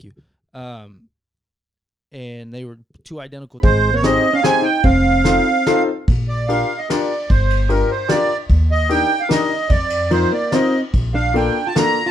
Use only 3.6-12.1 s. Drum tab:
RD |------|------|x-x-x-|xxx-x-|
HH |x-x-x-|x-x-x-|------|------|
SD |--o-o-|--o-o-|----o-|----o-|
BD |o-----|o-----|o-----|o-----|

RD |x-x-x-|xxx-x-|x-x-x-|
HH |------|------|------|
SD |----o-|----o-|----o-|
BD |o-----|o-----|o-----|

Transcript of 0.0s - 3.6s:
you. Um, and they were two identical